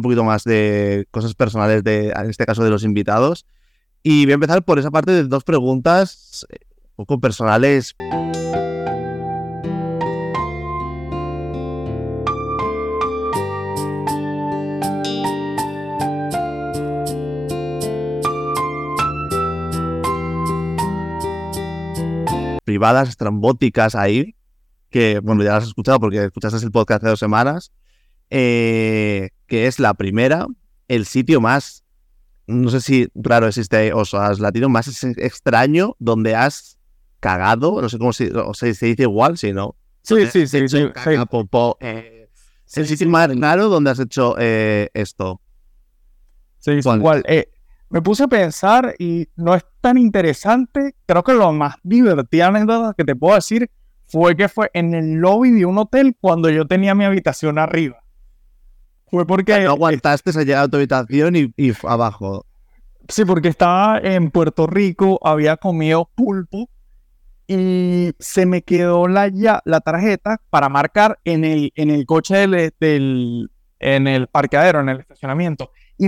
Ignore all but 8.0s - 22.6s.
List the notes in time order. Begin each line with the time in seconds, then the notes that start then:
Already playing: E2 G4 A5
8.11 E3 E4 G5
8.34 G4
8.53 G4 F5
8.86 A#2 G5
9.64 E3 G3
10.01 A#5
10.06 G4
10.35 D2 C6
10.39 F4
10.80 C4
11.11 D3 F4
11.54 C4
11.86 A2
12.27 D6
12.59 D3 A3 C6
13.01 C4 D6
13.33 G2 G4 A#5, shaker
13.77 D3, shaker
14.07 D4 A5, shaker
14.52 G4
14.82 G3 G5, shaker
15.04 A#3
15.24 G4 A#5, shaker
15.58 D4 A5, shaker
16.00 D3 G5, shaker
16.31 D2 F4 F5, shaker
16.74 D3, shaker
17.06 C4, shaker
17.49 F4, shaker
17.81 A3, shaker
18.23 F4 D6, shaker
18.55 C6, shaker
18.97 D2 E6, shaker
19.31 E2 G4, shaker
19.72 E3, shaker
20.04 G4 C6, shaker
20.46 G4, shaker
20.78 A#5, shaker
20.82 G3
21.21 G4, shaker
21.53 G4, shaker
21.95 E3, shaker
22.27 D2 D3 A3 A5, shaker
22.31 C4 F4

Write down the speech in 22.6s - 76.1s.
privadas, estrambóticas ahí, que, bueno, ya las has escuchado porque escuchaste el podcast hace dos semanas, eh, que es la primera, el sitio más no sé si raro existe o sea, latino más extraño donde has cagado, no sé cómo se, o sea, se dice igual, si no. Sí, sí, sí. sí, eh, el sitio más raro donde has hecho eh, esto. Sí, igual. Eh, me puse a pensar y no es tan interesante. Creo que lo más divertido que te puedo decir fue que fue en el lobby de un hotel cuando yo tenía mi habitación arriba. Fue porque... No aguantaste se llegar a tu habitación y, abajo. Sí, porque estaba en Puerto Rico, había comido pulpo y se me quedó la, ya, la tarjeta para marcar en el, en el coche del, en el parqueadero, en el estacionamiento. Y